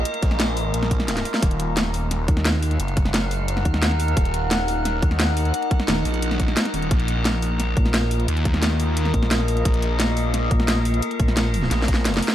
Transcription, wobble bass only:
\new Staff \with { instrumentName = "Wobble bass" } { \clef bass \time 4/4 \key ees \minor \tempo 4 = 175 r1 | r2 r8 ees,4. | r2 r8 ees,4. | r2 r8 ees,4. |
r4 ees,,8 r2 r8 | r2 r8 bes,,4. | r2 r8 bes,,4. | r2 r8 bes,,4. |
r8 bes,,4. r2 | }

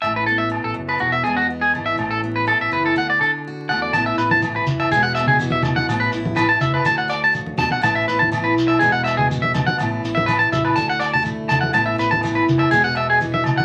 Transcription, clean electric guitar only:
\new Staff \with { instrumentName = "Clean electric guitar" } { \time 4/4 \key e \mixolydian \tempo 4 = 123 e''16 b'16 a'16 e''16 r16 a'16 r16 b'16 fis'16 e''16 gis'16 fis'16 r16 gis'16 r16 e''16 | r16 a'16 r16 b'16 a'16 e''16 b'16 a'16 fis''16 d''16 a'16 r8. fis''16 d''16 | a''16 e''16 b'16 a''16 r16 b'16 r16 e''16 gis'16 fis''16 e''16 gis'16 r16 e''16 r16 fis''16 | r16 b'16 r8 b'16 a''16 e''16 b'16 a''16 fis''16 d''16 a''16 r8 a''16 fis''16 |
a''16 e''16 b'16 a''16 r16 b'16 r16 e''16 gis'16 fis''16 e''16 gis'16 r16 e''16 r16 fis''16 | r8. e''16 b'16 a''16 e''16 b'16 a''16 fis''16 d''16 a''16 r8 a''16 fis''16 | a''16 e''16 b'16 a''16 r16 b'16 r16 e''16 gis'16 fis''16 e''16 gis'16 r16 e''16 r16 fis''16 | }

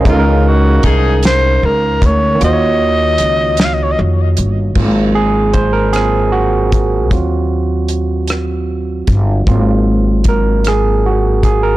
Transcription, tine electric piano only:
\new Staff \with { instrumentName = "Tine electric piano" } { \time 6/8 \key aes \mixolydian \tempo 4. = 51 << { <bes' ees''>16 r2 r8. | r2. | r8 aes'8 c''16 bes'16 aes'8 ges'4~ | ges'4. r4. |
r4 bes'8 aes'8 ges'8 aes'16 bes'16 | } \\ { <aes des' ees' a' bes' f''>2. | <ees bes f' ges' c'' des''>2. | <ges bes c' f'>4. <ges bes c' f'>8 r4 | <ges c' f'>2. |
<ges bes c' f'>4. r4. | } >> }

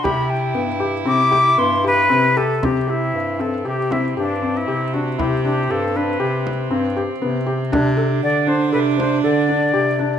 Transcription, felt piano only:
\new Staff \with { instrumentName = "Felt piano" } { \time 5/4 \key c \major \tempo 4 = 118 g'4 b8 g'8 c'8 g'8 b8 g'8 c'8 g'8 | c'8 g'4 c'8 g'8 c'8 g'8 c'8 g'8 d'8 | e'8 d'8 g'8 d'8 g'4 c'8 g'8 b8 g'8 | d'8 a'4 d'8 a'8 d'8 a'8 d'8 g'8 d'8 | }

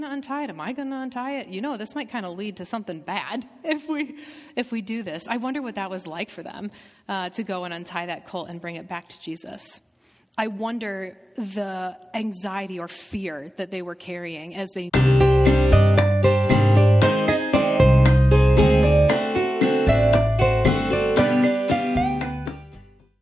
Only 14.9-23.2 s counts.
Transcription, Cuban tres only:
\new Staff \with { instrumentName = "Cuban tres" } { \time 4/4 \key c \minor \tempo 4 = 115 r8 c''4 d'4 g'8 c''4 | ees'8 aes'8 c''4 ees'8 c''4 d''8~ | d''8 a'4 d'4 fis'8 a'4 | b8 d'8 g'4 b8 g'4 b'8 | }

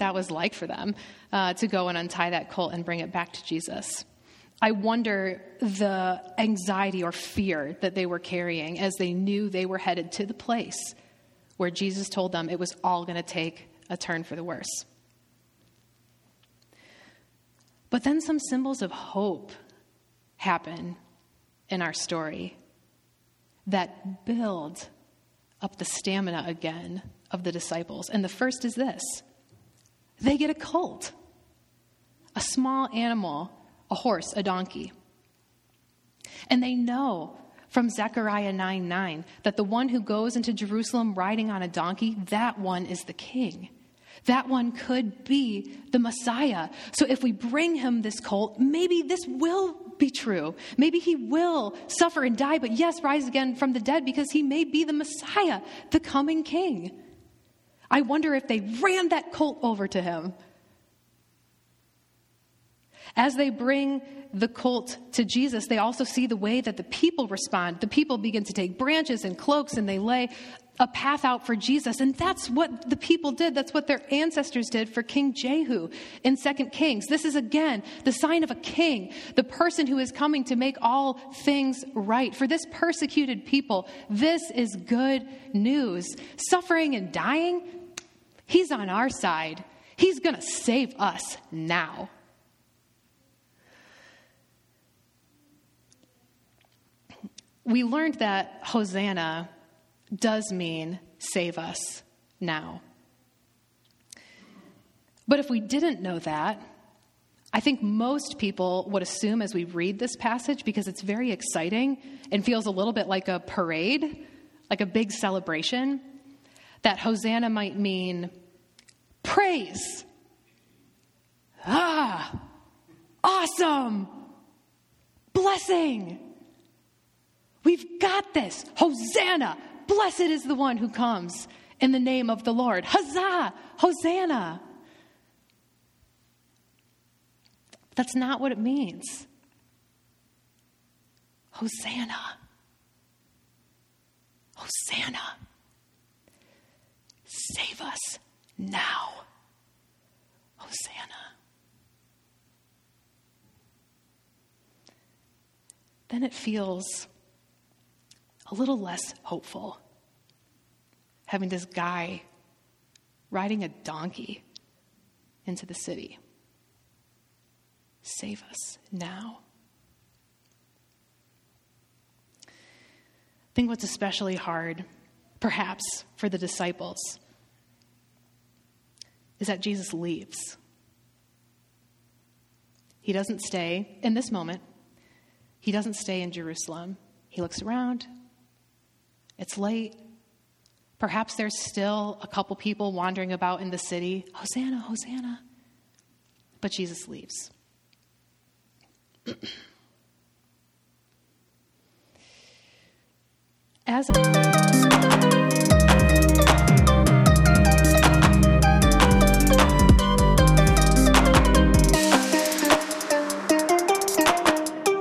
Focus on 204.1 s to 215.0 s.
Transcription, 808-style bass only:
\new Staff \with { instrumentName = "808-style bass" } { \clef bass \time 4/4 \key c \minor \tempo 4 = 154 r1 | c,8. c,4.~ c,16 c16 c,8. c8 | c,8. c,4.~ c,16 c,4. | g,,8 d,16 g,,4~ g,,16 d,16 g,,16 g,,4 g,,8 |
aes,,8. aes,,4.~ aes,,16 aes,,8 c,16 aes,,16 g,,8 | r1 | r1 | }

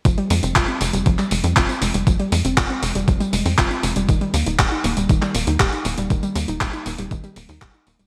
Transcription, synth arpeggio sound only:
\new Staff \with { instrumentName = "Synth arpeggio sound" } { \time 4/4 \key f \minor \tempo 4 = 119 f16 g16 aes16 c'16 f'16 c'16 aes16 g16 f16 g16 aes16 c'16 f'16 c'16 aes16 g16 | f16 g16 aes16 c'16 f'16 c'16 aes16 g16 f16 g16 aes16 c'16 f'16 c'16 aes16 g16 | ees16 g16 bes16 ees'16 g'16 ees'16 bes16 g16 ees16 g16 bes16 ees'16 g'16 ees'16 bes16 g16 | ees16 g16 bes16 ees'16 g'16 ees'16 bes16 g16 ees16 g16 bes16 ees'16 g'16 ees'16 bes16 g16 | }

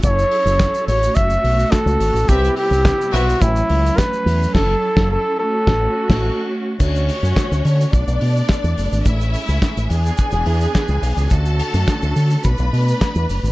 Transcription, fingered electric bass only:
\new Staff \with { instrumentName = "Fingered electric bass" } { \clef bass \time 4/4 \key a \major \tempo 4 = 106 fis,,8 r16 fis,,8 r16 a,,8 fis,,8 b,,8 r16 cis,16 gis,,16 a,,16 | c,8 r16 c,8 r16 b,,8 a,,8 cis,8 r8 e,8 | fis,,8 r16 fis,,8 r8. a,,8 r16 a,,8 r8. | d,8. fis,16 r16 d,16 d8 b,,16 b,,16 b,8 r16 e,16 fis,,16 gis,,16 |
a,,8. cis,16 r16 a,,16 e,8 r16 e,,16 e,8 r16 cis,16 b,,16 cis,16 | d,8. fis,16 r16 d,16 d8 b,,16 b,,16 b,8 r16 e,16 fis,,16 gis,,16 | }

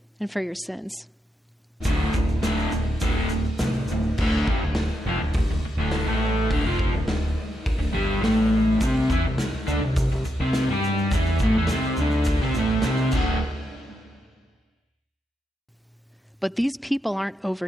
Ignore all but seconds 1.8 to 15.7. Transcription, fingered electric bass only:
\new Staff \with { instrumentName = "Fingered electric bass" } { \clef bass \time 4/4 \key c \lydian \tempo 4 = 104 d,,8 d,,8 d,,8 d,,8 d,,4 c,8 d,,8 | d,,8 g,,16 d,,8 r16 f,,16 d,,16 d,,16 d,,16 r16 d,,8 a,,8. | d,,16 f,,8 d,,16 d,,8 r8. d,,16 g,,8 a,,4 | c,8 e,16 c,8 r16 d,16 c,16 c,16 c,16 r16 c,8 g,8. |
e,8 a,,16 e,16 c,8 d,8. c,16 a,,8 c,8 d,,8 | r1 | }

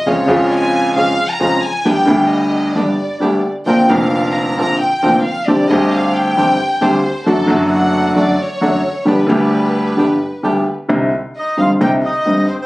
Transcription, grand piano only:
\new Staff \with { instrumentName = "Grand piano" } { \clef bass \time 4/4 \key c \minor \tempo 4 = 133 <f, des f aes f'>8 <f, des f aes f'>4. <f, des f aes f'>8 r8 <f, des f aes f'>8 r8 | <g,, g, d g b g'>8 <d, d g b g'>4. <g,, g, d g b g'>8 r8 <d, d g b g'>8 r8 | <bes,, bes, d bes c' f'>8 <f,, f, d bes c' f'>4. <bes,, bes, d bes c' f'>8 r8 <f,, f, d bes c' f'>8 r8 | <g,, g, d g c' g'>8 <d, d g c' g'>4. <g,, g, d g c' g'>8 r8 <d, d g c' g'>8 r8 |
<fis, d fis a fis'>8 <fis, d fis a fis'>4. <fis, d fis a fis'>8 r8 <fis, d fis a fis'>8 r8 | <g,, g, d g b g'>8 <d, d g b g'>4. <g,, g, d g b g'>8 r8 <d, d g b g'>8 r8 | <c, c d g c' ees'>8 r4 <g,, g, d g c' ees'>8 <c, c d g c' ees'>8 r8 <g,, g, d g c' ees'>8 r8 | }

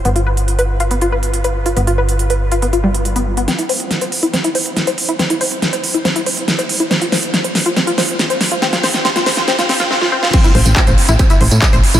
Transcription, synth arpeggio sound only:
\new Staff \with { instrumentName = "Synth arpeggio sound" } { \time 4/4 \key c \major \tempo 4 = 140 b16 f'16 b'16 r8 b'16 r16 f'16 b16 f'16 b'16 r8 b'16 r16 f'16 | b16 f'16 b'16 r8 b'16 r16 f'16 b16 f'16 g16 r8 b16 r16 b16 | c'16 e'16 c''16 r8 c''16 r16 e'16 c'16 e'16 c''16 r8 c''16 r16 e'16 | c'16 e'16 c''16 r8 c''16 r16 e'16 c'16 e'16 c''16 r8 c''16 r16 e'16 |
c'16 f'16 c''16 r8 c''16 r16 f'16 c'16 f'16 c''16 r8 c''16 r16 f'16 | c'16 f'16 c''16 r16 c'16 f'16 c''16 r16 c'16 f'16 c'16 f'16 c'16 f'16 c'16 f'16 | c'16 e'16 c''16 r8 c''16 r16 e'16 c'16 e'16 c''16 r8 c''16 r16 e'16 | }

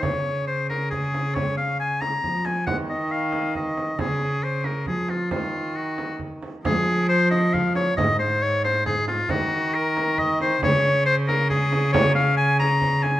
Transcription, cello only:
\new Staff \with { instrumentName = "Cello" } { \clef bass \time 3/4 \key des \major \tempo 4 = 137 des2.~ | des2 f4 | ees2. | des2 f4 |
ees2~ ees8 r8 | f2. | aes,2. | ees2. |
des2.~ | des2. | }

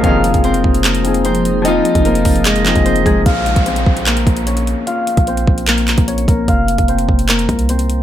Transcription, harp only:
\new Staff \with { instrumentName = "Harp" } { \time 4/4 \key bes \minor \tempo 4 = 149 <f' f''>4 <c' c''>4 <bes bes'>4 <c' c''>8 r8 | <ees' ees''>4 <bes bes'>4 <aes aes'>4 <c' c''>8 <aes aes'>8 | <f' f''>4 <c' c''>4 <bes bes'>4 <des' des''>8 r8 | <f' f''>4 <c' c''>4 <bes bes'>4 <des' des''>8 <bes bes'>8 |
<f' f''>4 <c' c''>4 <bes bes'>4 <c' c''>8 r8 | }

